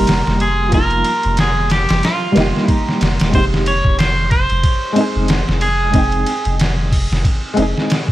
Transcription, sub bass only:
Already playing: F1
0.27 F1
1.25 F1
1.90 F1
2.36 F1
3.01 F1
3.20 D#1
3.34 F1
3.85 F1
4.51 F1
5.16 F1
5.48 F1
6.46 F1
7.11 F1
7.57 F1

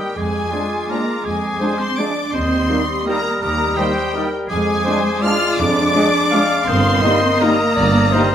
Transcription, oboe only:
0.00 G4
0.17 G#4
0.90 A#4
1.25 G#4
1.79 C5
1.98 D5
2.34 C5
3.06 A#4
3.42 A#4
3.77 G4
4.48 G#4
5.23 F5
5.58 D5
6.67 C5
7.41 A#4

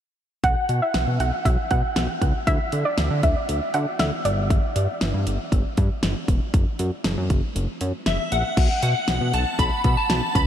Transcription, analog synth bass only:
0.44 B1
0.69 B2
0.95 B1
1.07 B2
1.20 B1
1.45 B1
1.71 B2
1.96 B1
2.22 C#2
2.47 D2
2.73 D3
2.98 D2
3.11 D3
3.23 D2
3.49 D2
3.74 D3
4.00 D2
4.25 G1
4.76 G2
5.01 G1
5.14 G2
5.27 G1
5.52 G1
5.78 G2
6.03 G1
6.28 E1
6.54 F#1
6.79 F#2
7.05 F#1
7.17 F#2
7.30 F#1
7.56 F#1
7.81 F#2
8.06 F#1
8.32 A#1
8.57 B1
8.83 B2
9.08 B1
9.21 B2
9.34 B1
9.59 B1
9.85 B2
10.10 B1
10.35 C#2

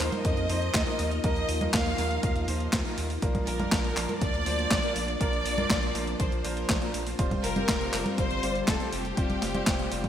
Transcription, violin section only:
Already playing: C5
0.25 D#5
1.24 D#5
1.74 F5
3.47 A#4
4.22 D5
5.21 D5
6.20 C5
6.45 A#4
7.44 A#4
8.18 C5
8.68 A4
8.93 G4

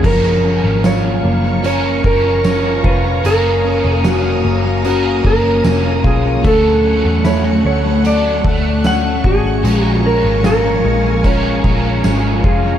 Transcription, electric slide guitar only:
0.06 A#4
0.86 C#5
1.66 C#5
2.06 A#4
2.86 B4
3.26 A#4
4.06 F#4
4.86 F#4
5.26 A#4
6.07 G#4
6.47 A4
7.27 C#5
7.66 C#5
8.07 D5
8.87 F#5
9.26 G#4
9.85 F#4
10.06 A#4
10.46 A#4
11.26 C#5
12.46 G#4

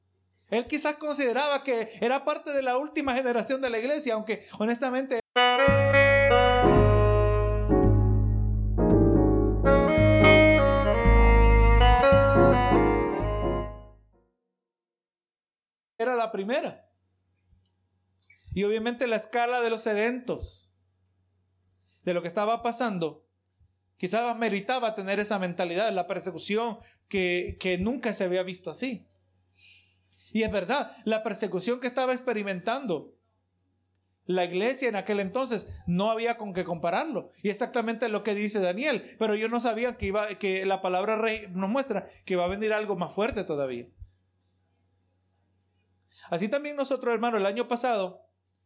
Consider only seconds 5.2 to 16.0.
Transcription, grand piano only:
6.62 C#3 F#3 B3 F4
7.69 D#3 G#3 C#4 F#4
8.78 F3 A#3 D#4 G#4
8.91 E3 A3 D4 G4
9.13 D#3 G#3 C#4 F#4
9.63 F3 A#3 D#4 G#4
10.20 D#3 G#3 C#4 F#4
12.35 C#3 F#3 B3 F4
12.70 D#3 G#3 C#4 F4
13.42 C#3 F#3 B3 F4
14.13 F#3 B3 F4 A#4

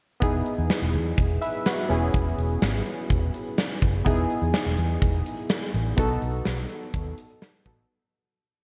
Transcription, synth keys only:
0.20 B3 D#4 E4 G#4
1.42 B4 E5
1.66 F#4 B4
1.89 B3 C#4 E4 G#4
4.05 B3 D#4 E4 G#4
5.97 B3 D#4 F#4 A4
7.65 B3 D#4 F#4 A4

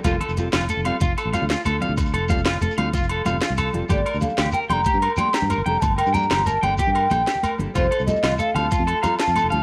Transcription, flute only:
3.90 D5
4.21 F5
4.53 G5
4.69 A#5 C6
5.17 C6
5.34 A#5
5.66 A#5
5.81 A5
5.98 G5
6.14 A#5
6.47 A5
6.64 G5
6.79 G5
7.75 C5
8.06 D#5
8.39 F5
8.55 A5
9.03 A#5
9.20 A5
9.51 A5

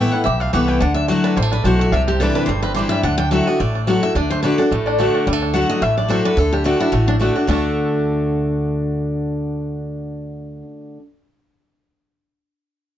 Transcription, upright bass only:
0.26 B1
0.54 C2
0.81 D2
1.37 A1
1.64 B1
1.92 C2
2.48 G1
3.03 D2
3.60 A1
4.15 D2
4.71 A1
5.27 D2
5.82 A1
6.37 D2
6.92 A1
7.48 D2

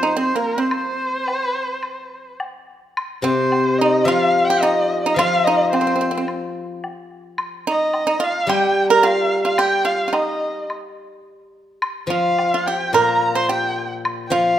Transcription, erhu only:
Already playing: C5
0.18 C5
0.35 A#4
0.60 C5
3.24 C5
3.78 D#5
4.05 F5
4.45 G5
4.61 D#5
5.02 D#5
5.14 F5
5.44 D#5
5.72 C5
7.70 D#5
8.24 F5
8.49 G5
8.90 A#5
9.04 F5
9.43 F5
9.58 G5
9.85 F5
10.13 D#5
12.08 F5
12.66 G5
12.94 A#5
13.36 C6
13.51 G5
14.27 G5
14.33 F5

